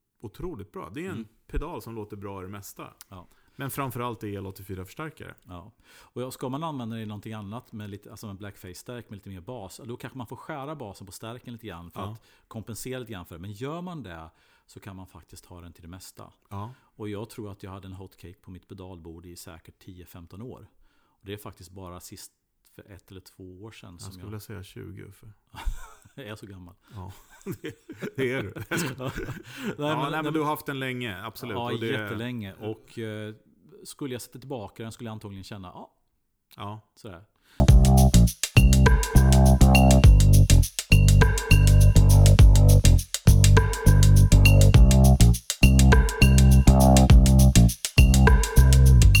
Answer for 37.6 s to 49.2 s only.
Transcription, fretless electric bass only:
37.68 C2
38.13 A#1
38.57 C2
39.15 C2
39.61 C2
40.04 G1
40.49 F1
40.91 G1
41.50 G1
41.95 G1
42.39 G1
42.84 F1
43.27 G1
43.86 G1
44.32 G1
44.74 C2
45.20 A#1
45.63 C2
46.21 C2
46.67 C2
47.10 C2
47.55 A#1
47.98 C2
48.57 C2
49.02 G1

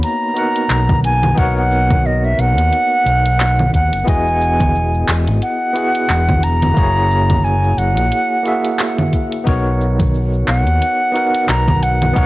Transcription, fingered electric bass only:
0.70 B1
1.38 B1
2.38 B1
2.57 D#2
3.06 B1
3.74 D#2
3.92 F#1
4.07 E1
5.08 E1
5.28 G#1
6.09 E1
6.77 F#1
7.77 F#1
7.97 A#1
9.47 B1
10.48 B1
10.66 D#2
11.49 B1
12.16 B1

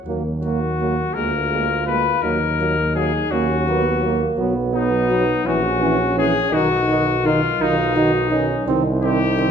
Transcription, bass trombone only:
0.05 D#2
1.15 D2
2.23 D#2
3.31 D#2
4.38 B1
5.45 A#1
6.53 B1
7.60 B1
8.67 C2

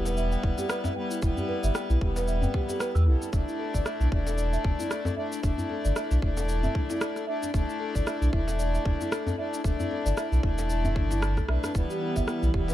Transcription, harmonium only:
Already playing: G3 B3 E4 B4
0.95 G3 B3 E4 B4
1.20 G3 B3 E4
1.25 B4
1.99 G3 B3 E4
2.03 B4
3.05 G3 B3 E4 A4
3.31 A3 D4 E4 D5
4.10 A3 D4 E4
4.14 D5
5.16 A3 D4 E4 D5
5.41 A3 D4 E4
5.45 D5
6.20 A3 D4 E4
6.24 D5
7.26 A3 D4 E4 D5
7.52 A3 D4 E4
7.56 D5
8.31 A3 D4 E4
8.35 D5
9.37 A3 D4 E4 D5
9.62 A3 D4 E4 D5
10.41 A3 D4 E4 D5
11.47 A3 D4 E4 B4
11.73 G3 B3 E4 B4
12.52 G3 B3 E4 B4

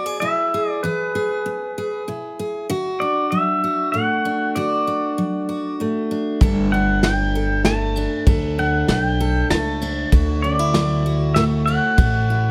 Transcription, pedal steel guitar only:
Already playing: D5
0.20 E5
0.69 D5
0.83 B4
3.00 D5
3.31 E5
3.92 F#5
4.55 D5
6.72 F#5
7.04 G5
7.65 A5
8.59 F#5
8.90 F#5
9.01 G5
9.51 A5
10.42 D5
11.34 E5
11.66 F#5

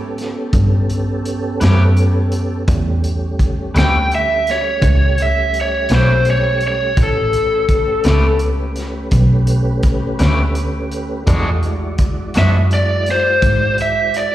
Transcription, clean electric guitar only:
1.60 A3 C#4 G4 B4
3.74 A3 C#4 G4 B4
5.91 A3 C#4 G4 B4
8.05 A3 C#4 G4 B4
10.19 A3 C#4 G4 B4
11.27 E3 G#3 D4 F#4
12.35 E3 G#3 D4 F#4

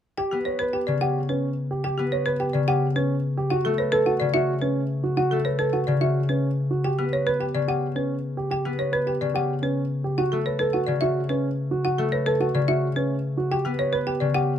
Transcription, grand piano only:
0.18 G4
0.46 C#5
0.60 B4
0.73 G4
1.01 G4
1.29 C#4
1.71 G4
1.84 G4
2.13 C#5
2.26 B4
2.40 G4
2.68 G4
2.96 C#4
3.37 G4
3.51 F#4
3.79 B4
3.93 A4
4.06 F#4
4.34 F#4
4.62 C#4
5.04 F#4
5.17 F#4
5.45 B4
5.59 A4
5.73 F#4
6.01 F#4
6.29 C#4
6.71 F#4
6.85 G4
7.13 C#5
7.26 B4
7.40 G4
7.68 G4
7.96 C#4
8.37 G4
8.51 G4
8.79 C#5
8.92 B4
9.07 G4
9.34 G4
9.62 C#4
10.04 G4
10.18 F#4
10.46 B4
10.60 A4
10.74 F#4
11.02 F#4
11.30 C#4
11.71 F#4
11.85 F#4
12.13 B4
12.27 A4
12.40 F#4
12.68 F#4
12.96 C#4
13.37 F#4
13.51 G4
13.79 C#5
13.93 B4
14.07 G4
14.35 G4

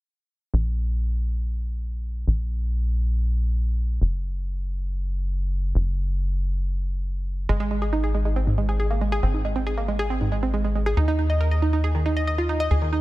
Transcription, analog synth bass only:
0.54 A#1
2.27 A#1
4.01 F#1
5.75 F#1
7.49 G#1
9.23 G#1
10.97 D#2
12.71 D#2

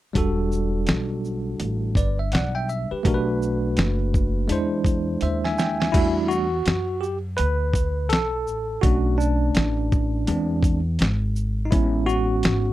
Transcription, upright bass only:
0.15 E1
0.88 B1
1.60 A1
1.95 G1
2.33 B1
2.91 muted upright bass stroke
3.05 B1
3.78 F#1
4.49 E2
5.22 D#2
5.94 E2
6.66 F#2
7.39 D2
8.11 B1
8.47 A1
8.83 B1
9.56 A1
10.28 E2
11.01 G#1
11.72 A1
12.45 G#1

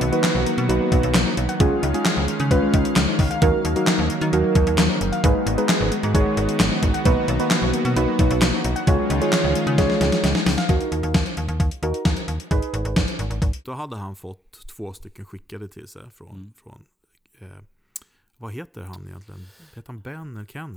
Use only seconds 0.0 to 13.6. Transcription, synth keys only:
0.12 D#4 F#4 B4
0.69 D#4 F#4 B4
1.60 C#4 F4 G#4
1.94 C#4 F4 G#4
2.51 C#4 F4 B4
3.42 D#4 F#4 A#4
3.76 D#4 F#4 A#4
4.33 D#4 F#4 A#4
5.24 D#4 G#4 B4
5.58 D#4 G#4 B4
6.14 D#4 G#4 C#5
7.06 D#4 F#4 B4
7.40 D#4 F#4 B4
7.96 D#4 F#4 B4
8.87 F4 G#4 C#5
9.21 F4 G#4 C#5
9.78 F4 G#4 C#5
10.69 D#4 F#4 A#4
11.83 D#4 F#4 A#4
12.51 D#4 G#4 B4

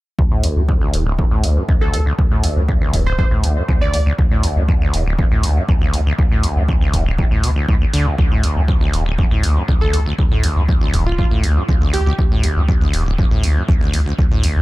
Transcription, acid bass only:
0.19 D2
0.31 A2
0.43 D2
0.56 G2
0.68 F2
0.81 D2
0.93 E2
1.06 D1
1.19 F2
1.31 A2
1.43 D2
1.56 G2
1.68 F2
1.81 D2
1.93 E2
2.06 D2
2.18 D2
2.31 A2
2.43 D2
2.56 G2
2.68 F2
2.81 D2
2.93 E2
3.06 D1
3.19 F2
3.31 A2
3.43 D2
3.56 G2
3.68 F2
3.81 D2
3.93 E2
4.06 D2
4.18 D2
4.31 A2
4.43 D2
4.56 G2
4.68 F2
4.81 D2
4.93 E2
5.06 D1
5.19 F2
5.32 A2
5.44 D2
5.56 G2
5.69 F2
5.82 D2
5.94 E2
6.06 D2
6.18 D2
6.32 A2
6.44 D2
6.57 G2
6.69 F2
6.81 D2
6.93 E2
7.06 D1
7.18 F2
7.31 A2
7.43 C3
7.56 D2
7.68 A2
7.81 D2
7.93 D3
8.06 C2
8.18 D2
8.31 A2
8.43 D2
8.56 G2
8.68 F2
8.81 D2
8.93 E2
9.06 D1
9.18 F2
9.31 A2
9.43 D2
9.56 G2
9.68 F2
9.81 D2
9.93 E2
10.06 D2
10.18 D2
10.31 A2
10.44 D2
10.56 G2
10.68 F2
10.81 D2
10.93 E2
11.06 D1
11.18 F2
11.31 A2
11.43 D2
11.56 G2
11.69 F2
11.81 D2
11.94 E2
12.06 D2
12.19 D2
12.31 A2
12.43 D2
12.56 G2
12.68 F2
12.81 D2
12.94 E2
13.06 D1
13.18 F2
13.31 A2
13.43 D2
13.56 G2
13.68 F2
13.81 D2
13.93 E2
14.06 D2
14.18 D2
14.31 A2
14.43 D2
14.56 G2

